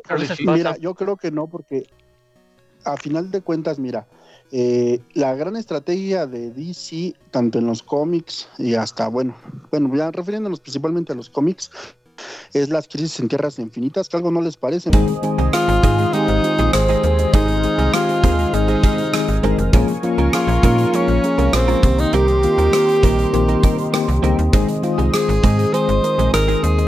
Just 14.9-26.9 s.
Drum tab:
HH |xxxxxxxxxxxxxxxx|xxxxxxxxxxxxxxxx|xxxxxxxxxxxxxxxx|xxxxxxxxxxxxxxxx|
SD |----r-------r---|----r-------r---|----r-------r---|----r-------r---|
BD |o-----o---------|o-----o---o-----|o-----o-------o-|------o---o-----|

HH |xxxxxxxxxxxxxxxx|
SD |----r-------r---|
BD |o-----o---------|